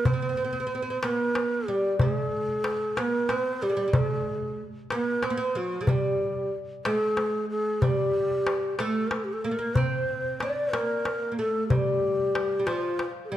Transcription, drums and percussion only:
0.05 darbuka dum
1.03 darbuka tek
1.35 darbuka tek
1.68 darbuka ka
1.84 darbuka ka
1.99 darbuka dum
2.64 darbuka tek
2.97 darbuka tek
3.29 darbuka tek
3.93 darbuka dum
4.90 darbuka tek
5.23 darbuka tek
5.87 darbuka dum
6.85 darbuka tek
7.17 darbuka tek
7.82 darbuka dum
8.47 darbuka tek
8.79 darbuka tek
9.11 darbuka tek
9.44 darbuka ka
9.60 darbuka ka
9.75 darbuka dum
10.40 darbuka tek
10.73 darbuka tek
11.05 darbuka tek
11.70 darbuka dum
12.35 darbuka tek
12.67 darbuka tek
12.99 darbuka tek

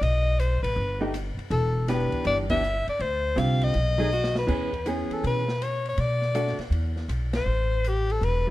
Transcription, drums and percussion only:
0.03 ride
0.39 hi-hat pedal, ride
0.64 ride
1.14 cross-stick, hi-hat pedal, ride
1.39 ride
1.51 ride
1.88 snare, hi-hat pedal, ride
2.12 kick, ride
2.25 ride
2.50 kick, crash
2.63 hi-hat pedal
2.88 ride
3.00 ride
3.38 hi-hat pedal, ride
3.61 ride
3.74 ride
4.12 hi-hat pedal
4.24 snare
4.35 snare
4.48 kick, crash
4.73 kick, ride
4.86 hi-hat pedal, ride
5.11 ride
5.24 ride
5.48 snare
5.62 cross-stick, hi-hat pedal, ride
5.85 ride
5.97 ride
6.22 snare
6.35 hi-hat pedal, ride
6.47 snare
6.59 snare, ride
6.72 ride
6.96 snare
7.09 cross-stick, hi-hat pedal, ride
7.33 snare, ride
7.84 hi-hat pedal, ride
8.10 ride
8.23 ride

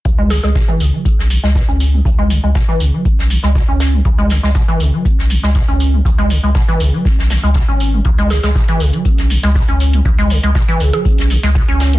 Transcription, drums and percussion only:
0.05 kick, closed hi-hat
0.30 snare, closed hi-hat, open hi-hat
0.43 snare
0.55 kick, snare, closed hi-hat
0.67 closed hi-hat
0.80 closed hi-hat, open hi-hat
1.05 kick, closed hi-hat
1.19 snare
1.30 closed hi-hat, open hi-hat
1.44 snare
1.55 kick, snare, closed hi-hat
1.69 closed hi-hat
1.80 closed hi-hat, open hi-hat
2.05 kick, closed hi-hat
2.30 closed hi-hat, open hi-hat
2.55 kick, snare, closed hi-hat
2.80 closed hi-hat, open hi-hat
3.05 kick, closed hi-hat
3.19 snare
3.30 closed hi-hat, open hi-hat
3.43 snare
3.55 kick, snare, closed hi-hat
3.80 snare, closed hi-hat, open hi-hat
4.05 kick, closed hi-hat
4.30 snare, closed hi-hat, open hi-hat
4.44 snare
4.55 kick, snare, closed hi-hat
4.69 closed hi-hat
4.80 closed hi-hat, open hi-hat
5.05 kick, closed hi-hat
5.19 snare
5.30 closed hi-hat, open hi-hat
5.43 snare
5.55 kick, snare, closed hi-hat
5.68 closed hi-hat
5.80 closed hi-hat, open hi-hat
6.05 kick, closed hi-hat
6.30 closed hi-hat, open hi-hat
6.55 kick, snare, closed hi-hat
6.80 closed hi-hat, open hi-hat
7.05 kick, snare, closed hi-hat
7.19 snare
7.30 snare, closed hi-hat, open hi-hat
7.44 closed hi-hat
7.54 kick, snare, closed hi-hat
7.80 closed hi-hat, open hi-hat
8.05 kick, closed hi-hat
8.18 closed hi-hat
8.30 snare, closed hi-hat, open hi-hat
8.43 snare, closed hi-hat
8.55 kick, snare, closed hi-hat
8.68 closed hi-hat
8.80 closed hi-hat, open hi-hat
8.93 closed hi-hat
9.05 kick, closed hi-hat
9.18 snare, closed hi-hat
9.30 closed hi-hat, open hi-hat
9.43 snare, closed hi-hat
9.55 kick, snare, closed hi-hat
9.68 closed hi-hat
9.80 closed hi-hat, open hi-hat
9.93 closed hi-hat
10.05 kick, closed hi-hat
10.18 closed hi-hat
10.30 closed hi-hat, open hi-hat
10.43 closed hi-hat
10.55 kick, snare, closed hi-hat
10.68 closed hi-hat
10.80 closed hi-hat, open hi-hat
10.93 closed hi-hat
11.05 kick, closed hi-hat
11.18 snare, closed hi-hat
11.30 closed hi-hat, open hi-hat
11.43 snare, closed hi-hat
11.55 kick, snare, closed hi-hat
11.68 closed hi-hat
11.80 snare, closed hi-hat, open hi-hat
11.93 closed hi-hat

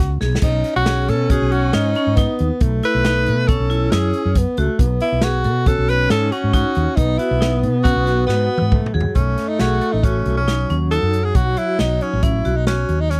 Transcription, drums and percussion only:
0.21 snare
0.35 snare
0.42 kick, closed hi-hat, crash
0.64 snare, closed hi-hat
0.86 snare, closed hi-hat
1.08 snare, closed hi-hat
1.30 kick, closed hi-hat
1.52 closed hi-hat
1.73 snare, closed hi-hat
1.95 closed hi-hat
2.17 kick, snare, closed hi-hat
2.39 closed hi-hat
2.61 kick, closed hi-hat
2.83 snare, closed hi-hat
3.05 snare, closed hi-hat
3.26 closed hi-hat
3.48 kick, closed hi-hat
3.71 closed hi-hat
3.92 snare, closed hi-hat
4.13 closed hi-hat
4.35 kick, closed hi-hat
4.57 closed hi-hat
4.79 kick, closed hi-hat
5.00 closed hi-hat
5.21 snare, closed hi-hat
5.44 closed hi-hat
5.66 kick, closed hi-hat
5.89 snare, closed hi-hat
6.10 snare, closed hi-hat
6.32 closed hi-hat
6.53 kick, closed hi-hat
6.75 closed hi-hat
6.97 kick, closed hi-hat
7.19 closed hi-hat
7.42 snare, closed hi-hat
7.63 closed hi-hat
7.85 kick, closed hi-hat
8.07 snare, closed hi-hat
8.29 snare
8.58 high tom
8.72 kick, mid tom
8.86 mid tom
9.00 floor tom
9.15 kick, closed hi-hat
9.38 snare, closed hi-hat
9.59 snare, closed hi-hat
9.81 closed hi-hat
10.03 kick, closed hi-hat
10.25 closed hi-hat
10.48 snare, closed hi-hat
10.70 closed hi-hat
10.91 closed hi-hat
11.13 closed hi-hat
11.35 kick, closed hi-hat
11.57 closed hi-hat
11.79 snare, closed hi-hat
12.01 closed hi-hat
12.23 kick, closed hi-hat
12.45 closed hi-hat
12.67 snare, closed hi-hat
12.89 closed hi-hat
13.11 snare, closed hi-hat

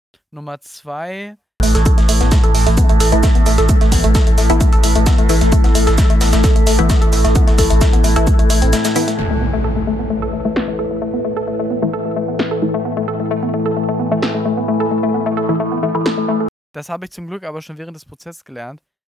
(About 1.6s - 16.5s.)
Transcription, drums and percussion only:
1.63 snare, open hi-hat, shaker
1.75 snare, closed hi-hat
1.86 kick, closed hi-hat, shaker
1.98 snare, closed hi-hat
2.09 open hi-hat, shaker
2.21 snare, closed hi-hat
2.32 kick, snare, closed hi-hat, shaker
2.44 closed hi-hat
2.55 open hi-hat
2.66 snare, closed hi-hat
2.77 kick, closed hi-hat, shaker
2.89 closed hi-hat
3.00 snare, open hi-hat, shaker
3.12 closed hi-hat
3.23 kick, snare, closed hi-hat, shaker
3.35 closed hi-hat
3.46 snare, open hi-hat, shaker
3.58 snare, closed hi-hat
3.69 kick, closed hi-hat, shaker
3.81 snare, closed hi-hat
3.92 kick, snare, open hi-hat, shaker
4.04 closed hi-hat
4.15 kick, snare, closed hi-hat, shaker
4.27 closed hi-hat
4.38 snare, open hi-hat, shaker
4.50 closed hi-hat
4.61 kick, closed hi-hat, shaker
4.73 closed hi-hat
4.84 open hi-hat, shaker
4.95 closed hi-hat
5.06 kick, snare, closed hi-hat, shaker
5.18 closed hi-hat
5.29 snare, open hi-hat, shaker
5.41 snare, closed hi-hat
5.52 kick, closed hi-hat, shaker
5.64 snare, closed hi-hat
5.75 open hi-hat, shaker
5.87 snare, closed hi-hat
5.98 kick, snare, closed hi-hat, shaker
6.10 closed hi-hat
6.21 snare, open hi-hat, shaker
6.33 snare, closed hi-hat, shaker
6.44 kick, snare, closed hi-hat, shaker
6.56 closed hi-hat
6.67 snare, open hi-hat, shaker
6.79 closed hi-hat
6.90 kick, snare, closed hi-hat, shaker
7.02 closed hi-hat
7.13 snare, open hi-hat, shaker
7.24 snare, closed hi-hat
7.35 kick, closed hi-hat, shaker
7.47 snare, closed hi-hat
7.58 kick, snare, open hi-hat, shaker
7.70 closed hi-hat
7.81 kick, snare, closed hi-hat, shaker
7.93 closed hi-hat
8.04 snare, open hi-hat, shaker
8.16 closed hi-hat
8.27 kick, closed hi-hat, shaker
8.39 closed hi-hat
8.50 open hi-hat, shaker
8.62 closed hi-hat
8.73 snare, closed hi-hat, shaker
8.85 snare, closed hi-hat, shaker
8.96 snare, open hi-hat, shaker
9.08 snare, closed hi-hat
10.56 snare
12.39 snare
14.22 snare
16.06 snare

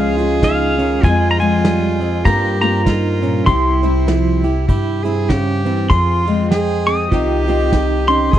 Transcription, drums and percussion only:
0.18 ride
0.43 kick, snare, ride
0.79 ride
1.03 kick, ride
1.39 ride
1.65 snare, ride
2.01 ride
2.26 kick, ride
2.62 ride
2.86 kick, snare, ride
3.23 ride
3.47 kick, ride
3.83 ride
4.08 snare, ride
4.44 ride
4.69 kick, ride
5.05 ride
5.30 kick, snare, ride
5.66 ride
5.90 kick, ride
6.27 ride
6.51 snare, ride
6.88 ride
7.12 kick, ride
7.48 ride
7.72 kick, snare, ride
8.09 ride
8.33 kick, ride

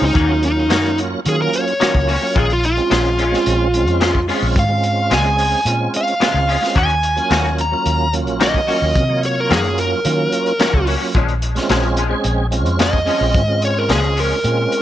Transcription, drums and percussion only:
0.15 kick, closed hi-hat
0.43 closed hi-hat
0.70 snare, closed hi-hat
0.85 closed hi-hat
0.98 closed hi-hat
1.26 closed hi-hat
1.53 closed hi-hat
1.68 closed hi-hat
1.81 snare, closed hi-hat
1.95 kick
2.08 open hi-hat
2.36 kick, closed hi-hat
2.50 closed hi-hat
2.64 closed hi-hat
2.77 closed hi-hat
2.91 snare, closed hi-hat
3.05 closed hi-hat
3.19 closed hi-hat
3.34 snare
3.46 closed hi-hat
3.74 closed hi-hat
3.87 closed hi-hat
4.01 snare, closed hi-hat
4.15 kick
4.29 open hi-hat
4.56 kick, closed hi-hat
4.84 closed hi-hat
5.11 snare, closed hi-hat
5.25 closed hi-hat
5.38 open hi-hat
5.66 closed hi-hat
5.94 closed hi-hat
6.07 closed hi-hat
6.21 snare, closed hi-hat
6.49 open hi-hat
6.64 snare
6.76 kick, closed hi-hat
6.89 closed hi-hat
7.03 closed hi-hat
7.17 closed hi-hat
7.31 snare, closed hi-hat
7.45 closed hi-hat
7.58 closed hi-hat
7.86 closed hi-hat
8.13 closed hi-hat
8.27 closed hi-hat
8.41 snare, closed hi-hat
8.54 kick
8.68 open hi-hat
8.95 kick, closed hi-hat
9.23 closed hi-hat
9.51 snare, closed hi-hat
9.64 closed hi-hat
9.78 closed hi-hat
10.05 closed hi-hat
10.32 closed hi-hat
10.46 closed hi-hat
10.60 snare, closed hi-hat
10.74 kick
10.87 open hi-hat
11.15 kick, closed hi-hat
11.29 closed hi-hat
11.42 closed hi-hat
11.56 snare, closed hi-hat
11.69 snare, closed hi-hat
11.83 closed hi-hat
11.97 closed hi-hat
12.24 closed hi-hat
12.52 closed hi-hat
12.66 closed hi-hat
12.79 snare, closed hi-hat
12.93 kick
13.07 open hi-hat
13.34 kick, closed hi-hat
13.62 closed hi-hat
13.89 snare, closed hi-hat
14.03 closed hi-hat
14.17 open hi-hat
14.45 closed hi-hat
14.72 closed hi-hat

